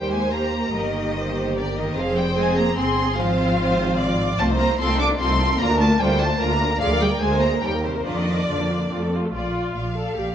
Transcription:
Already playing: D#2 G3 A#3 G4 C5 G5
0.12 G#3 G#5
0.32 A#3 G4 A#5
0.73 G1 D#3 A#3 G4 A#4 D#5
1.15 C5
1.56 D3 A#4 D5
1.76 D#3 D#5
1.95 F1 F3 C4 G#4 C5 F5
2.16 G3 G5
2.36 G#3 C4 G#4 G#5
2.56 A#3 A#5
2.77 G1 C4 G#4 C6
3.17 G#1 F3 C4 F4 C5 F5
3.59 C5
4.00 D5
4.38 C2 A3 C4 F4 C5 A5
4.49 A3 D#4
4.58 A#3 C4 F4 A#5
4.69 A3 D#4
4.79 C2 C4 F4 A4 C6
4.89 A3 D#4
4.99 C4 D4 F4 D6
5.09 A3 D#4
5.19 C2 C4 F4 A4 C6
5.29 A3 D#4
5.39 C4 F4
5.50 A3 D#4
5.59 D2 A#3 D4 F4 A#4 A#5
5.70 A#3 D4
5.80 A3 D4 F4 A5
5.90 A#3 D4
6.00 D2 G3 D4 F4 C5 G5
6.11 A#3 D4
6.20 A3 D4 F4 A5
6.30 A#3 D4
6.40 D2 A#3 D4 F4 A#4 A#5
6.49 A#3 D4
6.60 D4 F4
6.70 A#3 D4
6.80 D2 F3 G#3 G#4 D5 F5
6.91 A#3 A#4
7.00 G3 G#3 G#4 G5
7.11 A#3 A#4
7.20 D2 G#3 G#4 C5 G#5
7.32 A#3 A#4
7.41 G#3 A#3 G#4 A#5
7.52 A#3 A#4
7.62 D#2 G3 G4 A#4 G5
7.73 A#3 A#4
7.84 C3 G3 G4 C5
7.95 A#3 A#4
8.05 F2 D#3 D4 F4 D5 D#5
8.16 A#3 D4
8.27 D4 F4
8.38 A#3 D4
8.48 F2 D3 D4 F4 D5
8.59 A#3 D4
8.69 D4 F4
8.80 A#3 D4
8.90 F2 C4 F4
9.01 A3 A4
9.12 C4 F4
9.23 A3 A4
9.33 A#1 A#2 F4 D5
9.53 D5
9.74 A#1 A#2 D5 F5
9.95 A4 D5
10.16 A#1 A#2 G4 D5

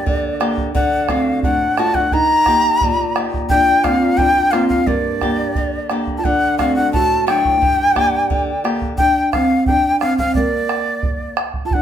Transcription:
Already playing: A#3 D4 G4 D5
0.06 D3, bombo low
0.40 A#3 D4 G4, bombo rim
0.58 bombo low
0.75 D3 D4 F#5, bombo low
1.09 A3 C4 D4 F#4 F5, bombo rim, bombo low
1.43 A2 D4 F#5, bombo low
1.77 A3 D4 F4 F#4 A5, bombo rim
1.94 D4 F#5, bombo low
2.12 D#3 D#4 A#5, bombo low
2.46 A#3 D#4 G4, bombo rim, bombo low
2.81 A#2, bombo low
3.16 A#3 D#4 G4, bombo rim
3.34 bombo low
3.49 A#2 D4 G5, bombo low
3.84 A#3 C4 D4 F4 F5, bombo rim, bombo low
4.17 F2 D4 G5, bombo low
4.51 A#3 C4 D4 F4 F5, bombo rim
4.69 C4 F5, bombo low
4.87 G2 A#3 D5, bombo low
5.21 A#3 D4 G4, bombo rim, bombo low
5.55 D3, bombo low
5.89 A#3 D4 G4, bombo rim
6.07 bombo low
6.18 F4 A5
6.24 D3 D4 F#5, bombo low
6.58 A3 C4 D4 F#4 F5, bombo rim, bombo low
6.76 D4 F#5
6.93 A2 F#4 A5, bombo low
7.27 F#3 A3 D4 G5, bombo rim
7.45 bombo low
7.62 G2, bombo low
7.95 A#3 D4 G4, bombo rim, bombo low
8.30 D3, bombo low
8.64 A#3 D4 G4, bombo rim
8.82 bombo low
8.98 D4 G5, bombo low
9.32 C4 F5, bombo rim, bombo low
9.66 D4 G5, bombo low
10.00 C4 F5, bombo rim
10.18 C4 F5, bombo low
10.35 A#3 D5, bombo low
10.69 bombo rim
11.03 bombo low
11.37 bombo rim
11.54 bombo low
11.65 F4 A5
11.71 D4 F#5, bombo low

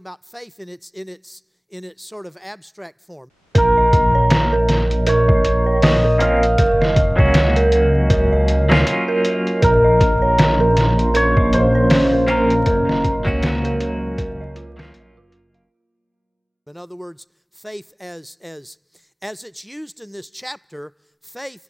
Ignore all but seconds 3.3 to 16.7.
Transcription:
3.54 A#1 A#4, kick, closed hi-hat
3.77 D#5
3.93 kick, closed hi-hat
4.15 C#5
4.30 snare, closed hi-hat
4.53 A#4
4.69 snare, closed hi-hat
4.91 closed hi-hat
5.07 A#4 C#5, closed hi-hat
5.28 D#5, kick
5.45 closed hi-hat
5.66 C#5
5.83 D#5, snare, open hi-hat
6.05 A#4
6.19 A#3 C4 C#4 F4 F5, closed hi-hat
6.43 closed hi-hat
6.58 F#1 A#4, kick, closed hi-hat
6.81 D#5, snare
6.96 kick, closed hi-hat
7.17 C#2 F#3 A#3 C#4 F#4 C#5, kick
7.34 snare, closed hi-hat
7.56 A#4, closed hi-hat
7.72 closed hi-hat
8.10 A#4, kick, closed hi-hat
8.33 D#5
8.48 closed hi-hat
8.69 F#3 A#3 C#4 F4 C#5, snare
8.87 closed hi-hat
9.08 A#4
9.25 closed hi-hat
9.47 closed hi-hat
9.62 A#1 A#3 C#4 A#4 F5 C6, kick, closed hi-hat
9.84 D#5
10.00 kick, closed hi-hat
10.22 C#5
10.38 snare, closed hi-hat
10.60 A#4
10.77 snare, closed hi-hat
10.99 closed hi-hat
11.14 A#4 C#5, closed hi-hat
11.37 D#5, kick
11.53 C5, closed hi-hat
11.75 C#5
11.90 snare, open hi-hat
12.13 A#4
12.28 A#3 C4 C#4 F4 A#4, closed hi-hat
12.50 closed hi-hat
12.66 F#1 F#3 A#4 C#5, kick, closed hi-hat
12.89 D#5, snare
13.04 kick, closed hi-hat
13.25 C#2 F#3 A#3 C#4 F#4 C#5, kick
13.43 snare, closed hi-hat
13.65 A#4, closed hi-hat
13.81 closed hi-hat
14.18 A#4, kick, closed hi-hat
14.41 D#5
14.56 F4, closed hi-hat
14.77 F#3 A#3 C#4 F4 A#4, snare
14.94 A#1, closed hi-hat
15.17 F#1 F4
15.32 closed hi-hat
15.54 F5, closed hi-hat

